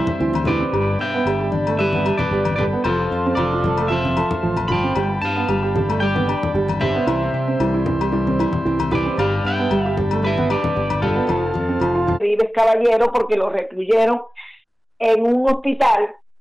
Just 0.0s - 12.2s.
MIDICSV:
0, 0, Header, 1, 8, 480
1, 0, Start_track
1, 0, Tempo, 527704
1, 665, Time_signature, 4, 2, 24, 8
1, 11095, End_track
2, 0, Start_track
2, 0, Title_t, "Transistor combo organ"
2, 0, Program_c, 0, 18
2, 0, Note_on_c, 0, 76, 64
2, 0, Note_on_c, 0, 79, 60
2, 0, Note_on_c, 0, 84, 75
2, 645, Note_off_c, 0, 76, 0
2, 645, Note_off_c, 0, 84, 0
2, 654, Note_on_c, 0, 83, 70
2, 656, Note_on_c, 0, 81, 59
2, 2556, Note_off_c, 0, 79, 0
2, 2565, Note_off_c, 0, 83, 0
2, 2589, Note_on_c, 0, 65, 63
2, 2593, Note_on_c, 0, 84, 69
2, 4492, Note_off_c, 0, 65, 0
2, 4494, Note_off_c, 0, 84, 0
2, 4497, Note_on_c, 0, 79, 62
2, 4502, Note_on_c, 0, 83, 75
2, 6390, Note_off_c, 0, 81, 0
2, 6407, Note_off_c, 0, 83, 0
2, 6419, Note_on_c, 0, 84, 74
2, 6424, Note_on_c, 0, 76, 66
2, 8324, Note_off_c, 0, 84, 0
2, 8327, Note_off_c, 0, 76, 0
2, 8341, Note_on_c, 0, 83, 70
2, 8343, Note_on_c, 0, 81, 60
2, 10223, Note_off_c, 0, 79, 0
2, 10244, Note_off_c, 0, 83, 0
2, 10275, Note_on_c, 0, 77, 67
2, 10275, Note_on_c, 0, 84, 73
2, 11095, Note_off_c, 0, 77, 0
2, 11095, Note_off_c, 0, 81, 0
2, 11095, Note_off_c, 0, 84, 0
2, 11095, End_track
3, 0, Start_track
3, 0, Title_t, "Clean electric guitar"
3, 0, Program_c, 1, 27
3, 0, Note_on_c, 1, 72, 72
3, 0, Note_on_c, 1, 76, 89
3, 387, Note_off_c, 1, 72, 0
3, 429, Note_on_c, 1, 71, 73
3, 435, Note_on_c, 1, 74, 94
3, 447, Note_off_c, 1, 76, 0
3, 875, Note_off_c, 1, 71, 0
3, 915, Note_off_c, 1, 74, 0
3, 918, Note_on_c, 1, 76, 77
3, 921, Note_on_c, 1, 79, 91
3, 1360, Note_off_c, 1, 79, 0
3, 1361, Note_off_c, 1, 76, 0
3, 1627, Note_on_c, 1, 76, 91
3, 1641, Note_on_c, 1, 71, 69
3, 1975, Note_off_c, 1, 71, 0
3, 1979, Note_on_c, 1, 74, 81
3, 1994, Note_on_c, 1, 71, 63
3, 2007, Note_off_c, 1, 76, 0
3, 2315, Note_off_c, 1, 74, 0
3, 2323, Note_off_c, 1, 71, 0
3, 2326, Note_on_c, 1, 74, 79
3, 2347, Note_on_c, 1, 71, 63
3, 2394, Note_off_c, 1, 74, 0
3, 2413, Note_off_c, 1, 71, 0
3, 2583, Note_on_c, 1, 72, 88
3, 2598, Note_on_c, 1, 69, 71
3, 3042, Note_off_c, 1, 69, 0
3, 3045, Note_off_c, 1, 72, 0
3, 3048, Note_on_c, 1, 74, 94
3, 3075, Note_on_c, 1, 69, 70
3, 3520, Note_off_c, 1, 69, 0
3, 3532, Note_on_c, 1, 76, 93
3, 3555, Note_off_c, 1, 74, 0
3, 3565, Note_on_c, 1, 72, 74
3, 4242, Note_off_c, 1, 72, 0
3, 4254, Note_off_c, 1, 76, 0
3, 4258, Note_on_c, 1, 83, 107
3, 4291, Note_on_c, 1, 79, 81
3, 4729, Note_off_c, 1, 79, 0
3, 4741, Note_off_c, 1, 83, 0
3, 4744, Note_on_c, 1, 81, 99
3, 4775, Note_on_c, 1, 77, 80
3, 5432, Note_off_c, 1, 81, 0
3, 5447, Note_off_c, 1, 77, 0
3, 5459, Note_on_c, 1, 79, 88
3, 5480, Note_on_c, 1, 74, 69
3, 5911, Note_off_c, 1, 79, 0
3, 5922, Note_off_c, 1, 74, 0
3, 6191, Note_on_c, 1, 76, 97
3, 6192, Note_on_c, 1, 72, 86
3, 7113, Note_off_c, 1, 76, 0
3, 7115, Note_off_c, 1, 72, 0
3, 8114, Note_on_c, 1, 71, 61
3, 8140, Note_on_c, 1, 74, 80
3, 8335, Note_off_c, 1, 71, 0
3, 8348, Note_off_c, 1, 74, 0
3, 8359, Note_on_c, 1, 74, 82
3, 8363, Note_on_c, 1, 77, 96
3, 8577, Note_off_c, 1, 74, 0
3, 8603, Note_off_c, 1, 77, 0
3, 8609, Note_on_c, 1, 79, 104
3, 8616, Note_on_c, 1, 76, 78
3, 9045, Note_off_c, 1, 79, 0
3, 9049, Note_off_c, 1, 76, 0
3, 9318, Note_on_c, 1, 71, 84
3, 9338, Note_on_c, 1, 76, 109
3, 9537, Note_off_c, 1, 71, 0
3, 9556, Note_on_c, 1, 71, 79
3, 9561, Note_off_c, 1, 76, 0
3, 9564, Note_on_c, 1, 74, 94
3, 9998, Note_off_c, 1, 71, 0
3, 10003, Note_off_c, 1, 74, 0
3, 10023, Note_on_c, 1, 65, 69
3, 10026, Note_on_c, 1, 69, 83
3, 11095, Note_off_c, 1, 65, 0
3, 11095, Note_off_c, 1, 69, 0
3, 11095, End_track
4, 0, Start_track
4, 0, Title_t, "Nylon-string guitar"
4, 0, Program_c, 2, 24
4, 0, Note_on_c, 2, 48, 72
4, 0, Note_on_c, 2, 55, 68
4, 0, Note_on_c, 2, 60, 55
4, 0, Note_on_c, 2, 64, 61
4, 174, Note_off_c, 2, 60, 0
4, 185, Note_on_c, 2, 60, 62
4, 419, Note_on_c, 2, 67, 67
4, 636, Note_off_c, 2, 64, 0
4, 637, Note_off_c, 2, 55, 0
4, 639, Note_off_c, 2, 60, 0
4, 660, Note_off_c, 2, 48, 0
4, 667, Note_on_c, 2, 43, 77
4, 901, Note_on_c, 2, 59, 58
4, 1151, Note_on_c, 2, 55, 66
4, 1383, Note_on_c, 2, 62, 59
4, 1616, Note_off_c, 2, 55, 0
4, 1627, Note_on_c, 2, 55, 70
4, 1867, Note_off_c, 2, 62, 0
4, 1883, Note_on_c, 2, 62, 64
4, 2107, Note_off_c, 2, 59, 0
4, 2126, Note_on_c, 2, 59, 61
4, 2347, Note_off_c, 2, 67, 0
4, 2361, Note_on_c, 2, 69, 62
4, 2562, Note_off_c, 2, 55, 0
4, 2571, Note_off_c, 2, 59, 0
4, 2591, Note_off_c, 2, 43, 0
4, 2592, Note_on_c, 2, 53, 76
4, 2597, Note_off_c, 2, 62, 0
4, 2839, Note_on_c, 2, 65, 59
4, 3073, Note_on_c, 2, 60, 62
4, 3320, Note_off_c, 2, 69, 0
4, 3324, Note_on_c, 2, 69, 66
4, 3539, Note_off_c, 2, 60, 0
4, 3550, Note_on_c, 2, 60, 66
4, 3787, Note_off_c, 2, 69, 0
4, 3798, Note_on_c, 2, 69, 68
4, 4266, Note_off_c, 2, 53, 0
4, 4277, Note_on_c, 2, 53, 61
4, 4484, Note_off_c, 2, 60, 0
4, 4488, Note_off_c, 2, 69, 0
4, 4490, Note_off_c, 2, 65, 0
4, 4514, Note_off_c, 2, 53, 0
4, 4520, Note_on_c, 2, 43, 70
4, 4759, Note_on_c, 2, 59, 59
4, 5001, Note_on_c, 2, 55, 63
4, 5239, Note_on_c, 2, 62, 60
4, 5465, Note_off_c, 2, 55, 0
4, 5469, Note_on_c, 2, 55, 68
4, 5710, Note_off_c, 2, 62, 0
4, 5721, Note_on_c, 2, 62, 67
4, 5954, Note_off_c, 2, 43, 0
4, 6181, Note_on_c, 2, 47, 64
4, 6408, Note_off_c, 2, 59, 0
4, 6426, Note_off_c, 2, 47, 0
4, 6436, Note_off_c, 2, 62, 0
4, 6436, Note_on_c, 2, 48, 72
4, 6676, Note_on_c, 2, 60, 57
4, 6912, Note_off_c, 2, 55, 0
4, 6915, Note_on_c, 2, 55, 65
4, 7384, Note_off_c, 2, 55, 0
4, 7388, Note_on_c, 2, 55, 65
4, 7633, Note_on_c, 2, 64, 64
4, 7867, Note_off_c, 2, 60, 0
4, 7878, Note_on_c, 2, 60, 66
4, 8120, Note_on_c, 2, 67, 68
4, 8321, Note_off_c, 2, 55, 0
4, 8324, Note_off_c, 2, 64, 0
4, 8327, Note_off_c, 2, 60, 0
4, 8341, Note_on_c, 2, 43, 71
4, 8352, Note_off_c, 2, 48, 0
4, 8594, Note_on_c, 2, 59, 62
4, 8827, Note_on_c, 2, 55, 70
4, 9073, Note_on_c, 2, 62, 63
4, 9289, Note_off_c, 2, 55, 0
4, 9300, Note_on_c, 2, 55, 65
4, 9540, Note_off_c, 2, 62, 0
4, 9551, Note_on_c, 2, 62, 62
4, 9779, Note_off_c, 2, 59, 0
4, 9790, Note_on_c, 2, 59, 61
4, 10024, Note_off_c, 2, 62, 0
4, 10035, Note_on_c, 2, 62, 58
4, 10236, Note_off_c, 2, 55, 0
4, 10241, Note_off_c, 2, 59, 0
4, 10252, Note_on_c, 2, 53, 78
4, 10263, Note_off_c, 2, 43, 0
4, 10271, Note_off_c, 2, 62, 0
4, 10272, Note_off_c, 2, 67, 0
4, 10495, Note_on_c, 2, 65, 60
4, 10972, Note_off_c, 2, 65, 0
4, 10983, Note_on_c, 2, 65, 62
4, 11095, Note_off_c, 2, 53, 0
4, 11095, Note_off_c, 2, 65, 0
4, 11095, End_track
5, 0, Start_track
5, 0, Title_t, "Felt piano"
5, 0, Program_c, 3, 0
5, 186, Note_on_c, 3, 52, 77
5, 297, Note_off_c, 3, 52, 0
5, 434, Note_on_c, 3, 52, 76
5, 541, Note_off_c, 3, 52, 0
5, 550, Note_on_c, 3, 60, 74
5, 649, Note_off_c, 3, 60, 0
5, 667, Note_on_c, 3, 55, 90
5, 778, Note_off_c, 3, 55, 0
5, 1039, Note_on_c, 3, 59, 78
5, 1135, Note_off_c, 3, 59, 0
5, 1151, Note_on_c, 3, 55, 83
5, 1261, Note_off_c, 3, 55, 0
5, 1277, Note_on_c, 3, 67, 76
5, 1374, Note_off_c, 3, 67, 0
5, 1524, Note_on_c, 3, 57, 76
5, 1619, Note_off_c, 3, 57, 0
5, 1639, Note_on_c, 3, 55, 84
5, 1746, Note_off_c, 3, 55, 0
5, 1772, Note_on_c, 3, 59, 78
5, 1863, Note_off_c, 3, 59, 0
5, 1872, Note_on_c, 3, 55, 72
5, 1982, Note_off_c, 3, 55, 0
5, 2111, Note_on_c, 3, 55, 80
5, 2222, Note_off_c, 3, 55, 0
5, 2361, Note_on_c, 3, 55, 79
5, 2467, Note_off_c, 3, 55, 0
5, 2483, Note_on_c, 3, 59, 79
5, 2579, Note_off_c, 3, 59, 0
5, 2603, Note_on_c, 3, 53, 53
5, 2709, Note_off_c, 3, 53, 0
5, 2966, Note_on_c, 3, 60, 78
5, 3061, Note_off_c, 3, 60, 0
5, 3078, Note_on_c, 3, 53, 81
5, 3187, Note_off_c, 3, 53, 0
5, 3203, Note_on_c, 3, 65, 72
5, 3299, Note_off_c, 3, 65, 0
5, 3319, Note_on_c, 3, 53, 73
5, 3427, Note_off_c, 3, 53, 0
5, 3447, Note_on_c, 3, 57, 72
5, 3541, Note_off_c, 3, 57, 0
5, 3548, Note_on_c, 3, 53, 83
5, 3661, Note_off_c, 3, 53, 0
5, 3677, Note_on_c, 3, 60, 73
5, 3776, Note_off_c, 3, 60, 0
5, 3789, Note_on_c, 3, 53, 71
5, 3901, Note_off_c, 3, 53, 0
5, 4027, Note_on_c, 3, 53, 74
5, 4141, Note_off_c, 3, 53, 0
5, 4276, Note_on_c, 3, 53, 75
5, 4386, Note_off_c, 3, 53, 0
5, 4398, Note_on_c, 3, 60, 73
5, 4497, Note_off_c, 3, 60, 0
5, 4512, Note_on_c, 3, 55, 87
5, 4623, Note_off_c, 3, 55, 0
5, 4881, Note_on_c, 3, 59, 72
5, 4978, Note_off_c, 3, 59, 0
5, 4991, Note_on_c, 3, 55, 79
5, 5103, Note_off_c, 3, 55, 0
5, 5118, Note_on_c, 3, 67, 76
5, 5217, Note_off_c, 3, 67, 0
5, 5229, Note_on_c, 3, 55, 74
5, 5342, Note_off_c, 3, 55, 0
5, 5354, Note_on_c, 3, 57, 74
5, 5454, Note_off_c, 3, 57, 0
5, 5461, Note_on_c, 3, 55, 82
5, 5577, Note_off_c, 3, 55, 0
5, 5591, Note_on_c, 3, 59, 74
5, 5693, Note_off_c, 3, 59, 0
5, 5710, Note_on_c, 3, 55, 76
5, 5822, Note_off_c, 3, 55, 0
5, 5956, Note_on_c, 3, 55, 81
5, 6066, Note_off_c, 3, 55, 0
5, 6199, Note_on_c, 3, 55, 74
5, 6307, Note_off_c, 3, 55, 0
5, 6322, Note_on_c, 3, 59, 77
5, 6419, Note_off_c, 3, 59, 0
5, 6432, Note_on_c, 3, 52, 91
5, 6543, Note_off_c, 3, 52, 0
5, 6801, Note_on_c, 3, 60, 76
5, 6898, Note_off_c, 3, 60, 0
5, 6916, Note_on_c, 3, 52, 80
5, 7025, Note_off_c, 3, 52, 0
5, 7042, Note_on_c, 3, 64, 79
5, 7139, Note_off_c, 3, 64, 0
5, 7152, Note_on_c, 3, 52, 76
5, 7263, Note_off_c, 3, 52, 0
5, 7281, Note_on_c, 3, 55, 73
5, 7378, Note_off_c, 3, 55, 0
5, 7391, Note_on_c, 3, 52, 79
5, 7502, Note_off_c, 3, 52, 0
5, 7523, Note_on_c, 3, 60, 78
5, 7619, Note_off_c, 3, 60, 0
5, 7638, Note_on_c, 3, 52, 78
5, 7746, Note_off_c, 3, 52, 0
5, 7873, Note_on_c, 3, 52, 82
5, 7983, Note_off_c, 3, 52, 0
5, 8110, Note_on_c, 3, 52, 80
5, 8221, Note_off_c, 3, 52, 0
5, 8239, Note_on_c, 3, 60, 76
5, 8336, Note_off_c, 3, 60, 0
5, 8356, Note_on_c, 3, 55, 88
5, 8464, Note_off_c, 3, 55, 0
5, 8726, Note_on_c, 3, 59, 80
5, 8819, Note_off_c, 3, 59, 0
5, 8839, Note_on_c, 3, 55, 81
5, 8946, Note_off_c, 3, 55, 0
5, 8966, Note_on_c, 3, 67, 82
5, 9060, Note_off_c, 3, 67, 0
5, 9080, Note_on_c, 3, 55, 72
5, 9186, Note_off_c, 3, 55, 0
5, 9207, Note_on_c, 3, 57, 75
5, 9300, Note_off_c, 3, 57, 0
5, 9309, Note_on_c, 3, 55, 81
5, 9420, Note_off_c, 3, 55, 0
5, 9443, Note_on_c, 3, 59, 78
5, 9538, Note_off_c, 3, 59, 0
5, 9547, Note_on_c, 3, 55, 75
5, 9659, Note_off_c, 3, 55, 0
5, 9787, Note_on_c, 3, 55, 50
5, 9899, Note_off_c, 3, 55, 0
5, 10026, Note_on_c, 3, 55, 79
5, 10138, Note_off_c, 3, 55, 0
5, 10148, Note_on_c, 3, 59, 74
5, 10249, Note_off_c, 3, 59, 0
5, 10266, Note_on_c, 3, 53, 92
5, 10378, Note_off_c, 3, 53, 0
5, 10632, Note_on_c, 3, 60, 75
5, 10731, Note_off_c, 3, 60, 0
5, 10743, Note_on_c, 3, 53, 84
5, 10856, Note_off_c, 3, 53, 0
5, 10871, Note_on_c, 3, 65, 81
5, 10970, Note_off_c, 3, 65, 0
5, 10979, Note_on_c, 3, 53, 74
5, 11094, Note_off_c, 3, 53, 0
5, 11095, End_track
6, 0, Start_track
6, 0, Title_t, "Fingered electric bass"
6, 0, Program_c, 4, 33
6, 181, Note_on_c, 4, 38, 90
6, 568, Note_off_c, 4, 38, 0
6, 663, Note_on_c, 4, 31, 100
6, 857, Note_off_c, 4, 31, 0
6, 898, Note_on_c, 4, 43, 91
6, 1094, Note_off_c, 4, 43, 0
6, 1141, Note_on_c, 4, 31, 93
6, 1914, Note_off_c, 4, 31, 0
6, 2102, Note_on_c, 4, 31, 88
6, 2490, Note_off_c, 4, 31, 0
6, 2590, Note_on_c, 4, 29, 90
6, 2783, Note_off_c, 4, 29, 0
6, 2826, Note_on_c, 4, 41, 89
6, 3020, Note_off_c, 4, 41, 0
6, 3065, Note_on_c, 4, 29, 100
6, 3837, Note_off_c, 4, 29, 0
6, 4033, Note_on_c, 4, 33, 79
6, 4249, Note_off_c, 4, 33, 0
6, 4265, Note_on_c, 4, 31, 84
6, 4484, Note_off_c, 4, 31, 0
6, 4514, Note_on_c, 4, 31, 98
6, 4706, Note_off_c, 4, 31, 0
6, 4748, Note_on_c, 4, 43, 84
6, 4942, Note_off_c, 4, 43, 0
6, 4989, Note_on_c, 4, 31, 102
6, 5759, Note_off_c, 4, 31, 0
6, 5950, Note_on_c, 4, 31, 88
6, 6335, Note_off_c, 4, 31, 0
6, 6427, Note_on_c, 4, 36, 94
6, 6621, Note_off_c, 4, 36, 0
6, 6670, Note_on_c, 4, 48, 86
6, 6862, Note_off_c, 4, 48, 0
6, 6911, Note_on_c, 4, 36, 104
6, 7679, Note_off_c, 4, 36, 0
6, 7872, Note_on_c, 4, 36, 86
6, 8255, Note_off_c, 4, 36, 0
6, 8348, Note_on_c, 4, 31, 103
6, 8540, Note_off_c, 4, 31, 0
6, 8589, Note_on_c, 4, 43, 92
6, 8781, Note_off_c, 4, 43, 0
6, 8831, Note_on_c, 4, 31, 103
6, 9598, Note_off_c, 4, 31, 0
6, 9794, Note_on_c, 4, 31, 93
6, 10176, Note_off_c, 4, 31, 0
6, 10276, Note_on_c, 4, 29, 99
6, 10465, Note_off_c, 4, 29, 0
6, 10513, Note_on_c, 4, 41, 90
6, 10702, Note_off_c, 4, 41, 0
6, 10742, Note_on_c, 4, 29, 95
6, 11095, Note_off_c, 4, 29, 0
6, 11095, End_track
7, 0, Start_track
7, 0, Title_t, "Muted nylon-string guitar strokes"
7, 5958, Note_on_c, 9, 29, 63
7, 6049, Note_off_c, 9, 29, 0
7, 7147, Note_on_c, 9, 29, 62
7, 7238, Note_off_c, 9, 29, 0
7, 10733, Note_on_c, 9, 29, 66
7, 10824, Note_off_c, 9, 29, 0
7, 11095, End_track
8, 0, Start_track
8, 0, Title_t, "Drums"
8, 63, Note_on_c, 9, 63, 77
8, 63, Note_on_c, 9, 64, 71
8, 154, Note_off_c, 9, 63, 0
8, 154, Note_off_c, 9, 64, 0
8, 304, Note_on_c, 9, 63, 75
8, 320, Note_on_c, 9, 68, 69
8, 395, Note_off_c, 9, 63, 0
8, 411, Note_off_c, 9, 68, 0
8, 411, Note_on_c, 9, 64, 81
8, 502, Note_off_c, 9, 64, 0
8, 670, Note_on_c, 9, 68, 70
8, 761, Note_off_c, 9, 68, 0
8, 1153, Note_on_c, 9, 68, 59
8, 1244, Note_off_c, 9, 68, 0
8, 1382, Note_on_c, 9, 63, 72
8, 1472, Note_off_c, 9, 63, 0
8, 1519, Note_on_c, 9, 68, 68
8, 1610, Note_off_c, 9, 68, 0
8, 1755, Note_on_c, 9, 63, 77
8, 1846, Note_off_c, 9, 63, 0
8, 1872, Note_on_c, 9, 68, 66
8, 1963, Note_off_c, 9, 68, 0
8, 1992, Note_on_c, 9, 63, 78
8, 1992, Note_on_c, 9, 64, 72
8, 2083, Note_off_c, 9, 63, 0
8, 2083, Note_off_c, 9, 64, 0
8, 2231, Note_on_c, 9, 68, 70
8, 2240, Note_on_c, 9, 63, 73
8, 2322, Note_off_c, 9, 68, 0
8, 2331, Note_off_c, 9, 63, 0
8, 2352, Note_on_c, 9, 64, 78
8, 2443, Note_off_c, 9, 64, 0
8, 2588, Note_on_c, 9, 68, 67
8, 2679, Note_off_c, 9, 68, 0
8, 3064, Note_on_c, 9, 68, 62
8, 3155, Note_off_c, 9, 68, 0
8, 3311, Note_on_c, 9, 63, 69
8, 3311, Note_on_c, 9, 64, 75
8, 3402, Note_off_c, 9, 63, 0
8, 3402, Note_off_c, 9, 64, 0
8, 3434, Note_on_c, 9, 68, 66
8, 3525, Note_off_c, 9, 68, 0
8, 3684, Note_on_c, 9, 63, 70
8, 3775, Note_off_c, 9, 63, 0
8, 3791, Note_on_c, 9, 68, 67
8, 3882, Note_off_c, 9, 68, 0
8, 3918, Note_on_c, 9, 63, 74
8, 3918, Note_on_c, 9, 64, 69
8, 4009, Note_off_c, 9, 63, 0
8, 4009, Note_off_c, 9, 64, 0
8, 4153, Note_on_c, 9, 63, 72
8, 4158, Note_on_c, 9, 68, 72
8, 4244, Note_off_c, 9, 63, 0
8, 4249, Note_off_c, 9, 68, 0
8, 4265, Note_on_c, 9, 64, 74
8, 4356, Note_off_c, 9, 64, 0
8, 4508, Note_on_c, 9, 68, 69
8, 4599, Note_off_c, 9, 68, 0
8, 4990, Note_on_c, 9, 68, 61
8, 5081, Note_off_c, 9, 68, 0
8, 5236, Note_on_c, 9, 63, 70
8, 5236, Note_on_c, 9, 64, 72
8, 5327, Note_off_c, 9, 63, 0
8, 5327, Note_off_c, 9, 64, 0
8, 5363, Note_on_c, 9, 68, 69
8, 5454, Note_off_c, 9, 68, 0
8, 5604, Note_on_c, 9, 63, 76
8, 5695, Note_off_c, 9, 63, 0
8, 5721, Note_on_c, 9, 68, 65
8, 5812, Note_off_c, 9, 68, 0
8, 5850, Note_on_c, 9, 63, 74
8, 5850, Note_on_c, 9, 64, 70
8, 5941, Note_off_c, 9, 63, 0
8, 5941, Note_off_c, 9, 64, 0
8, 6078, Note_on_c, 9, 63, 74
8, 6087, Note_on_c, 9, 68, 68
8, 6169, Note_off_c, 9, 63, 0
8, 6178, Note_off_c, 9, 68, 0
8, 6191, Note_on_c, 9, 64, 74
8, 6282, Note_off_c, 9, 64, 0
8, 6436, Note_on_c, 9, 68, 69
8, 6526, Note_off_c, 9, 68, 0
8, 6914, Note_on_c, 9, 68, 61
8, 7005, Note_off_c, 9, 68, 0
8, 7150, Note_on_c, 9, 63, 69
8, 7150, Note_on_c, 9, 64, 72
8, 7241, Note_off_c, 9, 63, 0
8, 7241, Note_off_c, 9, 64, 0
8, 7287, Note_on_c, 9, 68, 69
8, 7378, Note_off_c, 9, 68, 0
8, 7524, Note_on_c, 9, 63, 76
8, 7615, Note_off_c, 9, 63, 0
8, 7643, Note_on_c, 9, 68, 67
8, 7734, Note_off_c, 9, 68, 0
8, 7757, Note_on_c, 9, 63, 76
8, 7757, Note_on_c, 9, 64, 71
8, 7848, Note_off_c, 9, 63, 0
8, 7848, Note_off_c, 9, 64, 0
8, 7996, Note_on_c, 9, 63, 69
8, 8002, Note_on_c, 9, 68, 73
8, 8087, Note_off_c, 9, 63, 0
8, 8093, Note_off_c, 9, 68, 0
8, 8106, Note_on_c, 9, 64, 75
8, 8197, Note_off_c, 9, 64, 0
8, 8358, Note_on_c, 9, 68, 63
8, 8449, Note_off_c, 9, 68, 0
8, 8831, Note_on_c, 9, 68, 62
8, 8922, Note_off_c, 9, 68, 0
8, 9072, Note_on_c, 9, 63, 67
8, 9072, Note_on_c, 9, 64, 72
8, 9163, Note_off_c, 9, 63, 0
8, 9163, Note_off_c, 9, 64, 0
8, 9196, Note_on_c, 9, 68, 66
8, 9287, Note_off_c, 9, 68, 0
8, 9439, Note_on_c, 9, 63, 70
8, 9530, Note_off_c, 9, 63, 0
8, 9552, Note_on_c, 9, 68, 70
8, 9643, Note_off_c, 9, 68, 0
8, 9679, Note_on_c, 9, 63, 75
8, 9679, Note_on_c, 9, 64, 68
8, 9769, Note_off_c, 9, 63, 0
8, 9769, Note_off_c, 9, 64, 0
8, 9917, Note_on_c, 9, 68, 72
8, 9919, Note_on_c, 9, 63, 68
8, 10008, Note_off_c, 9, 68, 0
8, 10010, Note_off_c, 9, 63, 0
8, 10029, Note_on_c, 9, 64, 75
8, 10120, Note_off_c, 9, 64, 0
8, 10269, Note_on_c, 9, 68, 68
8, 10360, Note_off_c, 9, 68, 0
8, 10509, Note_on_c, 9, 63, 65
8, 10600, Note_off_c, 9, 63, 0
8, 10748, Note_on_c, 9, 68, 66
8, 10839, Note_off_c, 9, 68, 0
8, 10993, Note_on_c, 9, 63, 62
8, 10993, Note_on_c, 9, 64, 70
8, 11084, Note_off_c, 9, 63, 0
8, 11084, Note_off_c, 9, 64, 0
8, 11095, End_track
0, 0, End_of_file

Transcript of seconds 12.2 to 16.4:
Vives Caballero porque lo recluyeron en un hospital